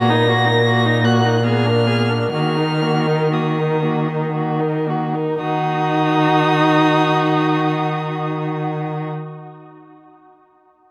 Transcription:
Already playing: cello A#2, viola A#3, violin F#4 A#6
0.09 viola D#4, violin A#4
0.28 viola A#3, violin F#4
0.45 viola D#4, violin A#4
0.64 viola A#3, violin F#4
0.85 viola D#4, violin A#4
1.04 viola A#3, violin F#4 F#6
1.25 viola D#4, violin A#4
1.43 viola B3, violin G#4 F6
1.64 viola D4, violin A#4
1.86 viola B3, violin G#4
2.09 viola D4, violin A#4
2.32 cello D#3, viola A#3, violin F#4 F6
2.57 viola D#4, violin A#4
2.82 viola A#3, violin F#4
3.06 viola D#4, violin A#4
3.32 viola A#3, violin F#4 D#6
3.58 viola D#4, violin A#4
3.83 viola A#3, violin F#4
4.08 viola D#4, violin A#4
4.33 viola A#3, violin F#4
4.59 viola D#4, violin A#4
4.87 viola A#3, violin F#4
5.14 viola D#4, violin A#4
5.38 cello D#3, viola D#4, violin F#4 D#6

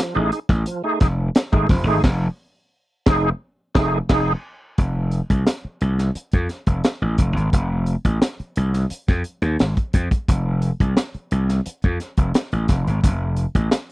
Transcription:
0.00 tonewheel organ F3
0.15 slap bass A1, tonewheel organ A3 D#4 G#4
0.32 tonewheel organ D#4 G#4, closed hi-hat
0.49 slap bass A1, kick, snare
0.66 tonewheel organ F3, closed hi-hat
0.84 tonewheel organ A3 D#4 G#4
1.00 slap bass F1, tonewheel organ D#4 G#4, kick, snare, closed hi-hat
1.35 snare, closed hi-hat
1.52 slap bass G#1, tonewheel organ A3 D#4 G#4, kick
1.69 slap bass F1, tonewheel organ F3, kick, snare, open hi-hat
1.87 slap bass G#1, tonewheel organ A3 D#4 G#4
2.04 slap bass F1, kick, snare, crash
3.06 slap bass F1, tonewheel organ D#4 G#4, kick, snare
3.75 slap bass F1, tonewheel organ A3 D#4 G#4, kick, snare
4.09 slap bass F1, tonewheel organ D#4 G#4, kick, snare, crash
4.78 slap bass F1, kick, closed hi-hat
5.11 closed hi-hat
5.30 slap bass C2, kick, closed hi-hat
5.47 snare, closed hi-hat
5.65 muted slap bass stroke
5.81 slap bass C2, closed hi-hat
5.99 snare, closed hi-hat
6.15 muted slap bass stroke, closed hi-hat
6.32 slap bass F2, kick, closed hi-hat
6.49 snare, closed hi-hat
6.67 slap bass F1, kick, closed hi-hat
6.84 snare, closed hi-hat
7.02 slap bass A1
7.18 slap bass F1, kick, closed hi-hat
7.36 slap bass G#1, closed hi-hat
7.53 slap bass F1, kick, closed hi-hat
7.86 closed hi-hat
8.05 slap bass A1, kick, closed hi-hat
8.22 snare, closed hi-hat
8.40 muted slap bass stroke, closed hi-hat
8.56 slap bass C2, closed hi-hat
8.74 snare, closed hi-hat
8.90 muted slap bass stroke, closed hi-hat
9.08 slap bass F2, kick, snare
9.24 closed hi-hat
9.42 slap bass D#2, closed hi-hat
9.59 slap bass G#1, snare, closed hi-hat
9.77 kick, closed hi-hat
9.93 slap bass F2, kick, closed hi-hat
10.11 kick, closed hi-hat
10.28 slap bass F1, kick, closed hi-hat
10.62 closed hi-hat
10.80 slap bass C2, kick, closed hi-hat
10.97 snare, closed hi-hat
11.14 muted slap bass stroke, closed hi-hat
11.31 slap bass C2, closed hi-hat
11.49 snare, closed hi-hat
11.66 muted slap bass stroke, closed hi-hat
11.82 slap bass F2, kick, closed hi-hat
12.00 snare, closed hi-hat
12.17 slap bass F1, kick, closed hi-hat
12.34 snare, closed hi-hat
12.52 slap bass A1, closed hi-hat
12.68 slap bass F1, kick, snare, closed hi-hat
12.87 slap bass G#1, closed hi-hat
13.04 slap bass F1, kick, closed hi-hat
13.37 closed hi-hat
13.55 slap bass A1, kick, closed hi-hat
13.71 snare, closed hi-hat

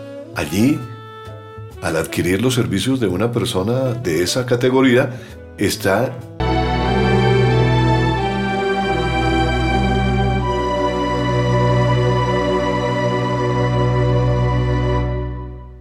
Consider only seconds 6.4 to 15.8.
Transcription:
Already playing: double bass section B1, cello section B2, viola section E3 E4, violin section A4 F#5
6.85 viola section G3 G4, violin section G5
7.51 viola section E3 E4, violin section A5
8.19 double bass section B1, cello section B2, viola section G3 G4, violin section G4 G5
8.92 viola section E3 E4
9.70 viola section G3 G4
10.46 double bass section B1, cello section B2, viola section F#3 D4, violin section B4 D5 B5

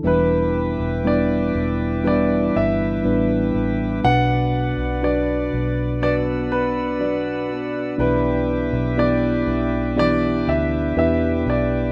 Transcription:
0.03 fingered electric bass E1, steel-string acoustic guitar E2 B2 E3 G3 D4 E4, tine electric piano E3 G3 B3 D4 E4 B4, accordion B4 E5 G5 D6, grand piano B4
0.80 fingered electric bass E1
1.04 steel-string acoustic guitar E3 G3 D4 E4, tine electric piano G3 B3 D4 E4 B4, grand piano D5
1.55 fingered electric bass E1, steel-string acoustic guitar E3 G3 D4 E4
2.04 steel-string acoustic guitar E2 B2 E3 G3 D4 E4, tine electric piano G3 B3 D4 E4 B4, grand piano D5
2.56 fingered electric bass G1, grand piano E5
3.03 fingered electric bass A1, steel-string acoustic guitar E3 G3 D4 E4, tine electric piano G3 B3 D4 E4 B4
3.54 fingered electric bass A1, steel-string acoustic guitar E3 G3 D4 E4
4.04 fingered electric bass B1, steel-string acoustic guitar B2 F#3 B3 D4 F#4, tine electric piano B2 D4 F#4 B4, accordion D5 F#5, grand piano F#5
4.78 fingered electric bass B1
5.03 steel-string acoustic guitar F#3 B3 D4 F#4, tine electric piano D4 F#4 B4, grand piano D5
5.52 fingered electric bass B1, steel-string acoustic guitar B3 D4 F#4
6.01 steel-string acoustic guitar B2 F#3 B3 D4 F#4, tine electric piano D4 F#4 B4, grand piano D5, accordion E6
6.52 grand piano B4
6.99 steel-string acoustic guitar F#3 B3 D4, tine electric piano D4 F#4 D5
7.04 steel-string acoustic guitar F#4
7.49 steel-string acoustic guitar B3 D4 F#4
7.98 fingered electric bass B1, tine electric piano B2 B3 D4 E4 G4 D5, steel-string acoustic guitar B2 E3 G3 D4 E4, grand piano B4, accordion E5 G5 D6
8.73 fingered electric bass B1
8.97 steel-string acoustic guitar E3 G3 D4 E4, tine electric piano B3 D4 E4 G4 D5, grand piano D5
9.47 fingered electric bass B1, steel-string acoustic guitar G3 D4 E4
9.96 steel-string acoustic guitar B2 E3 G3 D4 E4, tine electric piano B3 D4 E4 G4 D5, grand piano D5
10.48 fingered electric bass D2, grand piano E5
10.96 fingered electric bass E2, steel-string acoustic guitar E3 G3 D4 E4, tine electric piano B3 D4 E4 G4 B4, grand piano E5
11.45 fingered electric bass B1, steel-string acoustic guitar G3 D4 E4
11.50 grand piano D5

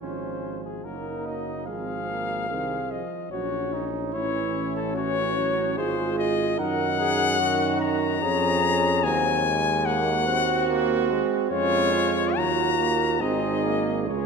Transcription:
Already playing: trumpet C#4
0.01 bass trombone G#1, trombone F3, french horn G#3, trumpet C5
0.64 trumpet G#4
0.84 bass trombone F#1, trombone F#3, french horn A#3, trumpet D#4 A#4
1.26 trumpet D#5
1.66 bass trombone G#1, trombone F3, french horn C4, trumpet G#4 F5
2.09 french horn A#3
2.49 bass trombone C2, trombone D#3, french horn C4, trumpet G#4
2.91 trombone F3, trumpet D#5
3.31 bass trombone A#1, trombone F#3, french horn C#4, trumpet F#4 C#5
3.73 trumpet D#4
4.13 bass trombone A1, trombone E3, french horn C#4, trumpet E4 C#5
4.76 trumpet A4
4.95 trombone E3, trumpet F#4 C#5
5.37 trombone F#3
5.77 bass trombone G#1, trombone G#3, french horn F4, trumpet G#4 C5
6.18 trumpet D#5
6.58 bass trombone F#2, trombone D#3, french horn D#4, trumpet A#4 F#5
7.00 trumpet G#4
7.39 trombone D#3, french horn D#4, trumpet F#4
7.80 trumpet A#5
8.22 bass trombone F2, trombone F3, french horn C#4, trumpet G#4
8.63 french horn C#4
9.03 bass trombone D#2, trombone F#3, french horn C4, trumpet G#5
9.45 trombone G#3
9.85 french horn A#3, trumpet F#4 F#5
10.27 french horn C4
10.69 trombone A#3
11.10 trombone G#3
11.50 bass trombone F2, trombone G#3, french horn C#4, trumpet F4 C#5
11.93 french horn F4
12.35 bass trombone D#2, trombone F#3, trumpet F#4 A#5
12.78 trombone A#3
13.21 bass trombone G#1, trombone C4, french horn D#4, trumpet G#4 D#5
13.64 trombone A#3
14.07 bass trombone C#2, trombone G#3, french horn F4, trumpet G#4 C#5

